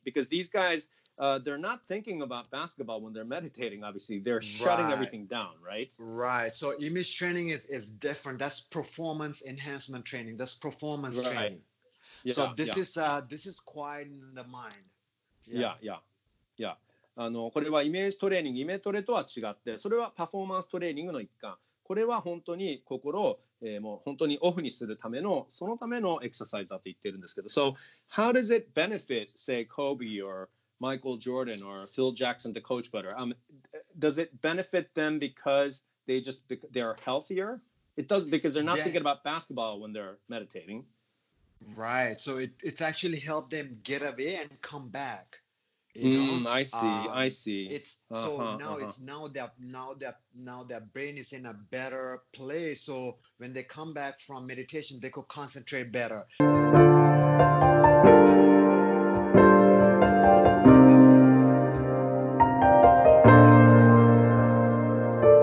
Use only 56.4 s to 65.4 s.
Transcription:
Already playing: D3 D4 F4 A4 C5
56.73 D3 D4 F4 A4 D5
57.39 C5 F5
57.61 D5 G5
57.84 D5 A5
58.03 G3 D4 F4 A4 A#4
59.34 G3 D4 F4 A4 C5
59.80 A4 D5
60.02 C5 F5
60.23 D5 G5
60.45 C5 F5
60.65 C3 C4 D#4 A#4 D5
62.40 F5 A#5
62.62 D5 G5
62.83 C5 F5
63.05 A#4 D#5
63.24 A#2 A#3 D4 A4 C5
65.22 A4 D5

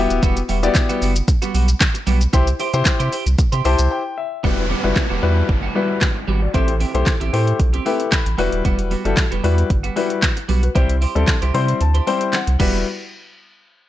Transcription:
Already playing: G3 B3 E4 F#4 G4 E5
0.10 D#1, muted clean electric guitar stroke, closed hi-hat, shaker
0.23 E1 G3 B3 F#4, kick, closed hi-hat, shaker
0.37 muted clean electric guitar stroke, closed hi-hat, shaker
0.49 E1 G3 B3 F#4 G4 E5, open hi-hat, shaker
0.63 G3 B3 E4 F#4 G4 D5, closed hi-hat, shaker
0.75 kick, snare, clap, closed hi-hat, shaker
0.89 G3 B3 F#4, closed hi-hat, shaker
1.02 F#1 G3 B3 F#4, open hi-hat, shaker
1.16 muted clean electric guitar stroke, closed hi-hat, shaker
1.28 muted clean electric guitar stroke, kick, closed hi-hat, shaker
1.42 G3 B3 F#4, closed hi-hat, shaker
1.54 B1 G3 B3 F#4, open hi-hat, shaker
1.68 muted clean electric guitar stroke, closed hi-hat, shaker
1.80 muted clean electric guitar stroke, kick, snare, clap, closed hi-hat, shaker
1.94 muted clean electric guitar stroke, closed hi-hat, shaker
2.07 B1 G3 B3 F#4, open hi-hat, shaker
2.21 muted clean electric guitar stroke, closed hi-hat, shaker
2.33 C2 E4 G4 C5, kick, closed hi-hat, shaker
2.47 muted clean electric guitar stroke, closed hi-hat, shaker
2.59 E4 G4 C5, open hi-hat, shaker
2.73 C3 E4 G4 C5, closed hi-hat, shaker
2.85 C3, muted clean electric guitar stroke, kick, snare, clap, closed hi-hat, shaker
3.00 C3 E4 G4 C5, closed hi-hat, shaker
3.12 E4 G4 C5, open hi-hat, shaker
3.26 C2, muted clean electric guitar stroke, closed hi-hat, shaker
3.38 muted clean electric guitar stroke, kick, closed hi-hat, shaker
3.52 C3 E4 G4 C5, closed hi-hat, shaker
3.64 C2 E4 G4 C5 A5, open hi-hat, shaker
3.79 C2, muted clean electric guitar stroke, closed hi-hat, shaker
3.91 G5
4.18 E5
4.43 E1 G3 B3 E4 F#4 B4, kick, downlifter
4.58 muted clean electric guitar stroke
4.70 G3 B3 F#4
4.84 F#1 G3 B3 E4 F#4 B4
4.96 muted clean electric guitar stroke, kick, snare, clap
5.10 E1 G3 B3 F#4
5.22 E2 G3 B3 E4 F#4 B4
5.36 muted clean electric guitar stroke
5.49 G1, muted clean electric guitar stroke, kick
5.63 G3 B3 F#4
5.75 G3 B3 E4 F#4 B4
5.89 muted clean electric guitar stroke
6.01 muted clean electric guitar stroke, kick, snare, clap
6.15 muted clean electric guitar stroke
6.28 G#1 G3 B3 F#4
6.42 F#4 D5, muted clean electric guitar stroke
6.54 A1 A3 C4 E4 G4 C5, kick, closed hi-hat
6.68 muted clean electric guitar stroke, closed hi-hat
6.80 C4 E4 G4, open hi-hat
6.94 B1 A3 C4 E4 G4 C5, closed hi-hat
7.06 kick, snare, clap, closed hi-hat
7.20 A1 C4 E4 G4, closed hi-hat
7.33 A2 A3 C4 E4 G4 C5, open hi-hat
7.47 muted clean electric guitar stroke, closed hi-hat
7.59 B1, muted clean electric guitar stroke, kick, closed hi-hat
7.73 C4 E4 G4, closed hi-hat
7.85 A3 C4 E4 G4 B4 E5, open hi-hat
7.99 muted clean electric guitar stroke, closed hi-hat
8.12 B5, muted clean electric guitar stroke, kick, snare, clap, closed hi-hat
8.25 A1, muted clean electric guitar stroke, closed hi-hat
8.38 E1 G3 B3 E4 F#4 B4, open hi-hat
8.52 D#1, muted clean electric guitar stroke, closed hi-hat
8.64 E1 G3 B3 F#4, kick, closed hi-hat
8.78 muted clean electric guitar stroke, closed hi-hat
8.91 G3 B3 F#4, open hi-hat
9.04 F#1 G3 B3 E4 F#4 A4, closed hi-hat
9.17 muted clean electric guitar stroke, kick, snare, clap, closed hi-hat
9.31 E1 G3 B3 F#4, closed hi-hat
9.43 E2 G3 B3 E4 F#4 B4, open hi-hat
9.57 muted clean electric guitar stroke, closed hi-hat
9.70 G1, muted clean electric guitar stroke, kick, closed hi-hat
9.83 G3 B3 F#4, closed hi-hat
9.96 G3 B3 E4 F#4 B4, open hi-hat
10.10 muted clean electric guitar stroke, closed hi-hat
10.22 muted clean electric guitar stroke, kick, snare, clap, closed hi-hat
10.36 muted clean electric guitar stroke, closed hi-hat
10.49 B1 G3 B3 F#4, open hi-hat
10.63 F#4 B4, muted clean electric guitar stroke, closed hi-hat
10.75 C2 G3 C4 E4 G4 C5, kick, closed hi-hat
10.89 muted clean electric guitar stroke, closed hi-hat
11.01 E4 G4 C5, open hi-hat
11.15 D2 G3 C4 E4 G4 A4 C5, closed hi-hat
11.27 kick, snare, clap, closed hi-hat
11.42 C2 E4 G4 C5, closed hi-hat
11.54 C3 G3 C4 E4 G4 C5 C6, open hi-hat
11.68 muted clean electric guitar stroke, closed hi-hat
11.81 D2 A5, muted clean electric guitar stroke, closed hi-hat
11.94 E4 G4 C5, closed hi-hat
12.07 G3 C4 E4 G4 C5 G5, open hi-hat
12.21 muted clean electric guitar stroke, closed hi-hat
12.33 F#5, muted clean electric guitar stroke, snare, clap, closed hi-hat
12.47 C2, muted clean electric guitar stroke, closed hi-hat
12.59 E1 G3 B3 E4 F#4 B4, kick, crash

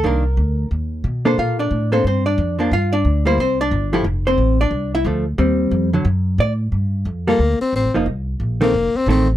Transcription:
0.04 C2 D#3 A#3 D4 A#4
0.37 D2
0.71 D#2
1.04 B2
1.25 A#3 D4 A4 C5
1.38 A#2 F4 F5
1.59 D4 D5
1.71 A2
1.92 A#3 C4 D4 A4 C5
2.04 G2 C4 C5
2.26 D4 D5
2.38 F2
2.59 F3 A#3 D4
2.71 G2 F4 F5
2.93 D4 D5
3.05 D2
3.25 G3 A#3 E4 C5
3.38 C2 C4 C5
3.61 D4 D5
3.71 G1
3.93 F3 A3 E4 G4
4.04 F1
4.27 C4 C5
4.38 A1
4.61 D4 D5
4.71 C2
4.95 E4 E5
5.05 D2 F3 A3
5.38 D#2 G3 C4
5.71 F2
5.93 D3 F#3
6.05 F#2
6.38 A2 D5
6.72 G2
7.05 F2
7.27 G3 A#3 F4 A4
7.39 D2
7.60 C4, muted upright bass stroke
7.73 A1 C4
7.84 G1
7.94 F1 F3 A#3 D#4
8.06 C2
8.40 A#1
8.61 D#3 A3 A#3 C4
8.74 F1
8.94 C4, muted upright bass stroke
9.06 A1 D#3 A3 C4
9.10 C4

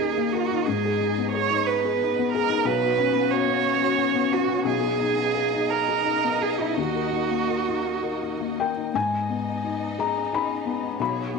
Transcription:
Already playing: D#2 A#3 D#4 G#4 A#4 D#5
0.00 D#4
0.18 A#3
0.33 F#4 A#4
0.51 D#4
0.66 G#2 B3 G#4
0.85 G#4
1.00 D#4
1.18 B3
1.32 G#4 C#5
1.50 D#4
1.66 B4
1.85 G#4
2.02 D#4
2.19 B3
2.33 G#4 A#4
2.50 D#4
2.65 B1 F#4 B4 C#5
2.82 F#4
2.98 C#4
3.15 B3
3.31 F#4 C#5
3.47 C#4
3.82 F#4
3.98 C#4
4.14 B3
4.32 F#4
4.48 C#4
4.65 B1 D#4 G#4 D#5
4.81 G#4
4.99 D#4
5.16 B3
5.35 G#4
5.54 D#4
5.70 A#4
5.89 G#4
6.05 D#4
6.24 B3
6.41 G#4
6.59 D#4 E4
6.77 D#2 A#3 F#4
6.95 A#4
7.11 D#4
7.31 A#3
7.50 A#4
7.68 D#4
8.03 A#4
8.23 D#4
8.40 A#3
8.60 A#4 G5
8.77 D#4
8.94 G#2 B3 D#4 D#5 G#5
9.29 B3
9.64 D#4
9.98 D#4 G#4 A#5
10.33 D#4 B5
10.65 B3
10.99 B1 F#4 G#4 C#5 B5
11.33 B3

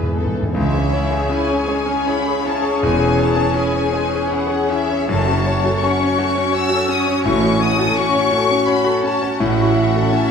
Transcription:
Already playing: E2 B2 E3 B3 E4 G#4 B4 E5
0.03 E2
0.10 E2
0.15 E2 B3 A4
0.26 E2
0.34 E2
0.43 E2
0.54 C#2 G#3 C#4 G#4 C#5 E5
0.58 C#4 G#4
0.74 C#4 G#4
0.93 E4 C#5
1.11 G#4
1.29 C#4 E4 G#5
1.47 C#5
1.52 C#4
1.68 G#3 G#4
1.86 C#4
2.07 E4 C#5 B5
2.25 G#4
2.45 C#4 E4 A5
2.62 C#4 C#5
2.82 E1 E2 G#3 G#5
3.00 C#4 G#4
3.17 E4 C#5 A5
3.36 G#4
3.54 C#4 E4 G#5
3.72 C#4 C#5
3.94 G#3 G#4
4.09 C#4
4.28 C#5
4.32 E4 F#5
4.47 G#4
4.52 G#4
4.70 C#4 E4 E5
4.90 C#4 C#5
5.09 F#1 F#2 A3 C#4 F#4 C#5 A5
5.28 C#4 F#4
5.47 F#4 C#5
5.64 F#4 A4
5.83 C#4 F#4 C#6
6.00 C#4 C#5
6.18 A3 F#4
6.36 C#4
6.52 F#4 C#5 E6
6.69 F#4 A4
6.89 C#4 F#4 D#6
7.07 C#4 C#5
7.25 A1 A2 A3 C#6
7.42 C#4 F#4
7.60 F#4 C#5 D#6
7.79 F#4 A4
7.97 C#4 F#4 C#6
8.15 C#4 C#5
8.31 A3 F#4
8.51 C#4
8.68 F#4 C#5 B5
8.84 F#4 A4
9.03 C#4 F#4 A5
9.23 C#4 C#5
9.40 A1 A2 C#4 E4 F#4 E5 F#5
9.60 E4 F#4
9.76 F#4 E5
9.96 F#4 A4
10.12 C#4 F#4 A5

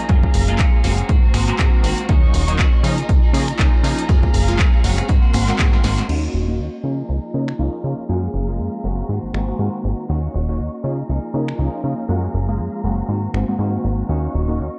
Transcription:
Already playing: A#5
0.00 A#3
0.08 F#2 F3 F#3 G#3 A#3 C#4 F4 G#4 F5, kick, closed hi-hat
0.23 kick, tambourine
0.34 F#1, open hi-hat, tambourine
0.47 G#3 A#3 C#4 F4 G#4, closed hi-hat, tambourine
0.58 F#2 F3 A#3 C#4 G#4, kick, clap, closed hi-hat
0.72 A#3 C#4 G#4, tambourine
0.83 F#1 F3 G#3 A#3 C4 C#4 F#4 G#4, open hi-hat, tambourine
0.97 A#3 C#4 G#4, closed hi-hat, tambourine
1.08 G#2 D#3 A#3 C4 F#4 C5 A#5, kick, closed hi-hat, tambourine
1.22 G#1 A#3 C4 F#4, tambourine
1.34 G#1 G#3 A#3 C4 F#4, finger snap, open hi-hat, tambourine
1.48 G#3 A#3 C4 F#4, clap, closed hi-hat
1.58 G#2 D#3 G#3 A#3 C4 F#4, kick, clap, closed hi-hat, tambourine
1.73 tambourine
1.83 G#1 D#3 A#3 C4 F#4, open hi-hat, tambourine
1.97 A#3 C4 F#4, closed hi-hat, tambourine
2.08 D#2 F#3 A#3 C#4 D#4 F#4 D#5 C#6, kick, closed hi-hat, tambourine
2.23 tambourine
2.34 D#1, open hi-hat, tambourine
2.47 F#3 A#3 C#4 D#4 F#4, closed hi-hat, tambourine
2.58 D#2 A#3 C#4 F#4, kick, clap, closed hi-hat, tambourine
2.73 tambourine
2.83 C#3 F3 A#3 C#4 D#4 F4 G#4 A#5, open hi-hat, tambourine
2.97 A#3 D#4 G#4, closed hi-hat, tambourine
3.09 C#2, kick, closed hi-hat, tambourine
3.22 A#3 D#4 G#4, tambourine
3.33 C#3 F3 A#3 C#4 G#4, open hi-hat, tambourine
3.48 finger snap, closed hi-hat, tambourine
3.58 C#2 F3 A#3 C#4 D#4 G#4, kick, clap, closed hi-hat, tambourine
3.73 tambourine
3.83 C#3 F3 A#3 C#4 D#4 G#4, open hi-hat, tambourine
3.97 A#3 D#4 G#4, closed hi-hat, tambourine
4.08 F#2 F3 F#3 G#3 A#3 C#4 F4 G#4 F5, kick, closed hi-hat, tambourine
4.23 kick, tambourine
4.34 F#1, open hi-hat, tambourine
4.47 G#3 A#3 C#4 F4 G#4, closed hi-hat, tambourine
4.59 F#2 F3 A#3 C#4 G#4, kick, clap, closed hi-hat
4.72 A#3 C#4 G#4, tambourine
4.83 F#1 F3 G#3 A#3 C4 C#4 F#4 G#4, open hi-hat, tambourine
4.97 A#3 C#4 G#4, finger snap, closed hi-hat, tambourine
5.08 G#2 D#3 A#3 C4 F#4 A#4 F#5 C6, kick, closed hi-hat, tambourine
5.22 G#1 A#3 C4 F#4, tambourine
5.33 G#1 G#3 A#3 C4 F#4, finger snap, open hi-hat, tambourine
5.48 G#3 A#3 C4 F#4, clap, closed hi-hat, tambourine
5.58 G#2 D#3 A#3 C4 F#4, kick, clap, closed hi-hat, tambourine
5.73 snare, tambourine
5.83 G#1 D#3 A#3 C4 F#4, snare, open hi-hat, tambourine
5.97 A#3 C4 F#4, snare, closed hi-hat, tambourine
6.08 D#2 A#3 C#4 D#4 F#4 D#5 C#6, crash
6.34 D#1
6.48 A#3 C#4 D#4 F#4
6.59 D#2
6.83 C#3 F3 A#3 C#4 D#4 F4 G#4 A#5
7.09 C#2
7.34 C#3 A#3 C#4 D#4 A#4, tambourine
7.48 finger snap
7.58 C#2 F3 A#3 C#4 D#4 F4 G#4
7.84 C#3 A#3 C#4 D#4 F4, tambourine
8.08 F#2 F3 G#3 A#3 C#4 F4 F#4 G#4 F5 A#5, tambourine
8.34 F#1, tambourine
8.48 G#3 A#3 F4, tambourine
8.59 F#2, tambourine
8.83 F#1 G#3 A#3 C4 C#4 F#4 G#4, tambourine
8.98 tambourine
9.08 G#2 D#3 A#3 C4 F#4 C5, tambourine
9.23 G#1
9.34 G#1 G#3 A#3 C4 F#4, finger snap
9.48 G#3 A#3 C4 F#4
9.58 G#2 D#3 G#3 A#3 C4 F#4
9.84 G#1, tambourine
9.99 tambourine
10.08 D#2 A#3 C#4 D#4 F#4 D#5 C#6, tambourine
10.34 D#1, tambourine
10.48 A#3 C#4 D#4 F#4, tambourine
10.59 D#2, tambourine
10.73 tambourine
10.83 C#3 A#3 C#4 D#4 F4 G#4 A#5, tambourine
10.97 tambourine
11.08 C#2 F3 A#3 D#4 G#4, tambourine
11.24 tambourine
11.34 C#3 A#3 C#4 D#4 A#4, tambourine
11.48 finger snap
11.58 C#2 F3 A#3 C#4 D#4 F4 G#4
11.84 C#3 A#3 C#4 D#4 F4, tambourine
11.98 tambourine
12.08 F#2 F3 G#3 A#3 C#4 F4 F#4 G#4 F5, tambourine
12.24 tambourine
12.34 F#1, tambourine
12.48 G#3 A#3 F4, tambourine
12.59 F#2, tambourine
12.74 tambourine
12.83 F#1 G#3 A#3 C4 C#4 F#4 G#4, tambourine
12.99 tambourine
13.08 G#2 D#3 A#3 C4 F#4 C5, tambourine
13.23 tambourine
13.34 G#1 G#3 A#3 C4 F#4, finger snap
13.48 G#2 G#3 A#3 C4 F#4
13.58 G#2 D#3 G#3 A#3 C4 F#4, tambourine
13.74 tambourine
13.84 G#1, tambourine
13.99 tambourine
14.08 D#2 A#3 C#4 D#4 F#4 D#5 C#6, tambourine
14.24 tambourine
14.34 D#1, tambourine
14.48 A#3 C#4 D#4 F#4, tambourine
14.59 D#2, tambourine
14.74 tambourine

